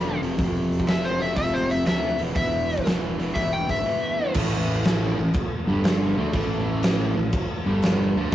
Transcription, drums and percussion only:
0.23 open hi-hat
0.39 kick, open hi-hat
0.72 open hi-hat
0.80 kick
0.87 snare, open hi-hat
1.21 open hi-hat
1.36 kick, open hi-hat
1.70 open hi-hat
1.86 snare, open hi-hat
2.18 open hi-hat
2.35 kick, open hi-hat
2.69 open hi-hat
2.78 kick
2.86 snare, open hi-hat
3.20 open hi-hat
3.36 kick, open hi-hat
3.69 kick, open hi-hat
4.34 kick, crash
4.84 snare, crash
5.34 kick, crash
5.84 snare, crash
6.33 kick, crash
6.83 snare, crash
7.32 kick, crash
7.82 snare, crash

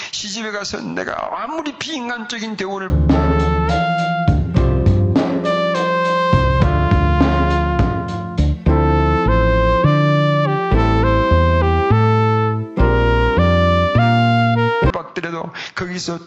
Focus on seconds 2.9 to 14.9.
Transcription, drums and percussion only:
3.09 snare, closed hi-hat
3.39 closed hi-hat
3.69 closed hi-hat
3.98 closed hi-hat
4.28 kick, closed hi-hat
4.56 kick, closed hi-hat
4.86 kick, closed hi-hat
5.16 snare, closed hi-hat
5.45 closed hi-hat
5.75 closed hi-hat
6.04 closed hi-hat
6.33 kick, closed hi-hat
6.61 kick, closed hi-hat
6.91 kick, closed hi-hat
7.20 snare, closed hi-hat
7.50 closed hi-hat
7.79 kick, snare, closed hi-hat
8.08 closed hi-hat
8.38 closed hi-hat

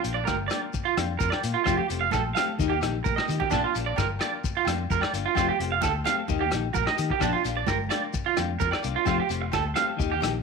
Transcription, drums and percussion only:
0.04 closed hi-hat, muted conga, shekere
0.27 kick, cross-stick, high conga, low agogo, shekere
0.50 cross-stick, closed hi-hat, low agogo, shekere
0.74 kick, muted conga, shekere
0.97 cross-stick, closed hi-hat, high conga, low agogo, shekere
1.20 kick, high conga, shekere
1.32 cross-stick, low agogo
1.43 closed hi-hat, muted conga, shekere
1.66 kick, cross-stick, muted conga, low agogo, shekere
1.89 closed hi-hat, muted conga, shekere
2.11 kick, cross-stick, high conga, low agogo, shekere
2.36 cross-stick, closed hi-hat, high conga, low agogo, shekere
2.59 kick, muted conga, low conga, shekere
2.82 cross-stick, closed hi-hat, low conga, low agogo, shekere
3.05 kick, high conga, shekere
3.17 cross-stick, high conga, low agogo
3.28 closed hi-hat, low conga, shekere
3.40 kick, low conga
3.51 kick, cross-stick, muted conga, low agogo, shekere
3.74 closed hi-hat, muted conga, shekere
3.96 kick, cross-stick, high conga, low agogo, shekere
4.19 cross-stick, closed hi-hat, low agogo, shekere
4.44 kick, muted conga, shekere
4.65 cross-stick, closed hi-hat, high conga, low agogo, shekere
4.90 kick, high conga, shekere
5.01 cross-stick, low agogo
5.14 closed hi-hat, muted conga, shekere
5.35 kick, cross-stick, muted conga, low agogo, shekere
5.60 closed hi-hat, muted conga
5.81 kick, cross-stick, high conga, low agogo, shekere
6.04 cross-stick, closed hi-hat, high conga, low agogo, shekere
6.28 kick, muted conga, low conga, shekere
6.51 cross-stick, closed hi-hat, low conga, low agogo, shekere
6.74 kick, high conga, shekere
6.86 cross-stick, low agogo
6.98 closed hi-hat, muted conga, shekere
7.10 kick
7.20 kick, cross-stick, muted conga, low agogo, shekere
7.45 closed hi-hat, muted conga, shekere
7.67 kick, cross-stick, high conga, low agogo, shekere
7.90 cross-stick, closed hi-hat, low agogo, shekere
8.14 kick, muted conga, shekere
8.37 cross-stick, closed hi-hat, high conga, low agogo, shekere
8.60 kick, high conga, shekere
8.71 cross-stick, low agogo
8.83 closed hi-hat, muted conga, shekere
9.05 kick, cross-stick, low agogo, shekere
9.30 closed hi-hat, muted conga, shekere
9.52 kick, cross-stick, high conga, low agogo, shekere
9.76 cross-stick, closed hi-hat, high conga, low agogo, shekere
10.00 kick, muted conga, low conga, shekere
10.21 cross-stick, closed hi-hat, low conga, low agogo, shekere

